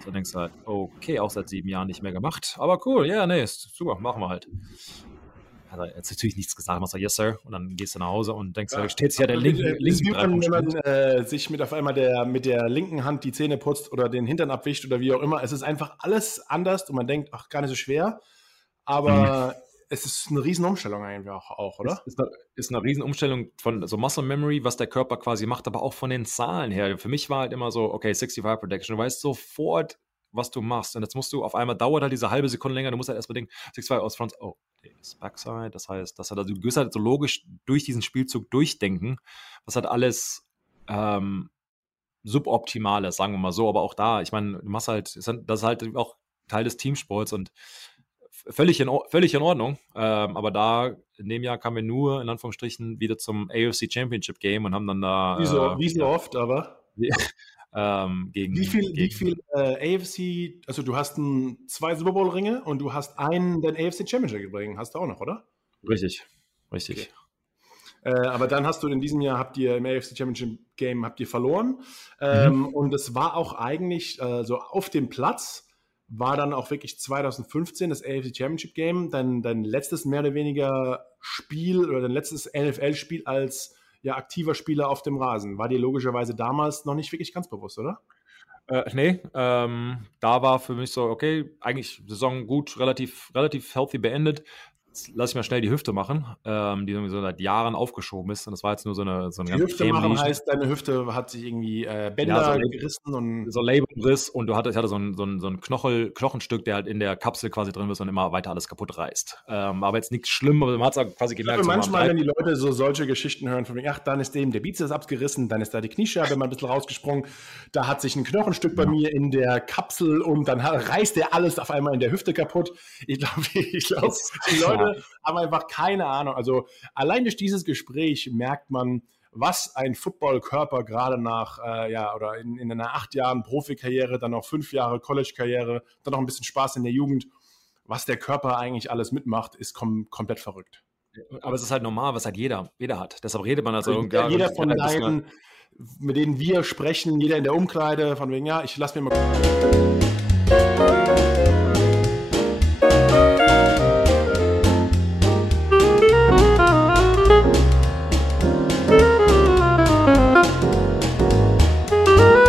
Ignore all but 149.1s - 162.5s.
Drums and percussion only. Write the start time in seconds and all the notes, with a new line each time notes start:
149.15 ride
149.32 snare
149.43 snare, hi-hat pedal, ride
149.61 ride
149.73 ride
150.01 snare, hi-hat pedal, ride
150.18 ride
150.29 ride
150.47 kick, crash
150.58 hi-hat pedal
150.77 ride
150.88 ride
151.06 ride
151.17 snare, hi-hat pedal, ride
151.35 ride
151.45 ride
151.75 snare, hi-hat pedal, ride
151.93 ride
152.04 ride
152.33 snare, hi-hat pedal, ride
152.62 ride
152.90 snare, hi-hat pedal, ride
153.08 snare, ride
153.37 ride
153.48 snare, hi-hat pedal, ride
153.57 snare
153.66 snare, ride
153.76 ride
154.06 snare, hi-hat pedal, ride
154.35 ride
154.64 snare, hi-hat pedal, ride
154.93 ride
155.22 snare, hi-hat pedal, ride
155.51 ride
155.80 snare, hi-hat pedal, ride
155.98 ride
156.09 ride
156.38 snare, hi-hat pedal, ride
156.56 ride
156.67 ride
156.95 snare, hi-hat pedal, ride
157.14 ride
157.25 ride
157.54 snare, hi-hat pedal, ride
157.72 ride
157.83 ride
158.12 snare, hi-hat pedal, ride
158.30 ride
158.40 ride
158.70 snare, hi-hat pedal, ride
158.88 ride
158.99 ride
159.28 snare, hi-hat pedal, ride
159.46 ride
159.57 ride
159.86 snare, hi-hat pedal, ride
160.15 ride
160.43 snare, hi-hat pedal, ride
160.62 ride
160.72 ride
161.01 snare, hi-hat pedal, ride
161.19 kick, ride
161.30 ride
161.59 snare, hi-hat pedal, ride
161.88 ride
162.06 snare, ride
162.17 snare, hi-hat pedal